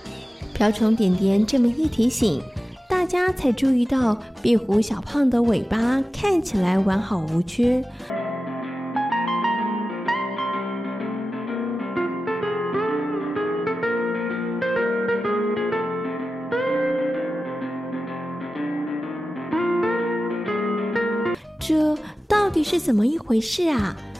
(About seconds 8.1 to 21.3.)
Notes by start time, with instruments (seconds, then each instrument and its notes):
Already playing: electric slide guitar E5
8.15 clean electric guitar F2 C3
8.46 clean electric guitar F2 C3
8.62 clean electric guitar F2 C3
8.94 clean electric guitar F2 C3, electric slide guitar G#5
9.10 clean electric guitar A#2 F3, electric slide guitar A#5
9.28 electric slide guitar C6
9.42 clean electric guitar A#2 G3, electric slide guitar A#5
9.58 clean electric guitar A#2 G#3
9.89 clean electric guitar A#2 F3
10.05 clean electric guitar C3 G3, electric slide guitar C6
10.37 clean electric guitar C3 G3, electric slide guitar C6
10.53 clean electric guitar C3 G3
10.84 clean electric guitar C3 G3
11.00 clean electric guitar C3 A3
11.32 clean electric guitar C3 A3
11.47 clean electric guitar C3 A#3
11.79 clean electric guitar C3 G3
11.95 clean electric guitar F2 C3, electric slide guitar F4
12.27 clean electric guitar F2 C3, electric slide guitar A4
12.41 clean electric guitar F2 C3, electric slide guitar G#4
12.73 clean electric guitar F2 C3, electric slide guitar A4
12.88 clean electric guitar F2 D3
13.17 clean electric guitar F2 D3, electric slide guitar G4
13.35 clean electric guitar F2 D#3, electric slide guitar G#4
13.67 clean electric guitar F2 C3, electric slide guitar A4
13.83 clean electric guitar A#2 F3, electric slide guitar A#4
14.14 clean electric guitar A#2 F3
14.30 clean electric guitar A#2 F3
14.61 clean electric guitar A#2 F3, electric slide guitar C5
14.76 clean electric guitar A#2 G3, electric slide guitar A#4
15.08 clean electric guitar A#2 G3, electric slide guitar A#4
15.24 clean electric guitar A#2 G#3, electric slide guitar G#4
15.56 clean electric guitar A#2 F3, electric slide guitar G#4
15.71 clean electric guitar F2 C3, electric slide guitar A4
16.04 clean electric guitar F2 C3
16.18 clean electric guitar F2 C3
16.51 clean electric guitar F2 C3, electric slide guitar C5
16.66 clean electric guitar F2 D3
16.98 clean electric guitar F2 D3
17.14 clean electric guitar F2 D#3
17.45 clean electric guitar F2 C3
17.61 clean electric guitar F2 C3
17.92 clean electric guitar F2 C3
18.07 clean electric guitar F2 C3
18.40 clean electric guitar F2 C3
18.55 clean electric guitar F2 D3
18.87 clean electric guitar F2 D3
19.02 clean electric guitar F2 D#3
19.35 clean electric guitar F2 C3
19.51 clean electric guitar A#2 F3, electric slide guitar F4
19.83 clean electric guitar A#2 F3, electric slide guitar A#4
19.99 clean electric guitar A#2 F3
20.30 clean electric guitar A#2 F3
20.45 clean electric guitar A#2 G3, electric slide guitar G#4
20.77 clean electric guitar A#2 G3
20.93 clean electric guitar A#2 G#3, electric slide guitar A#4
21.25 clean electric guitar A#2 F3, electric slide guitar F4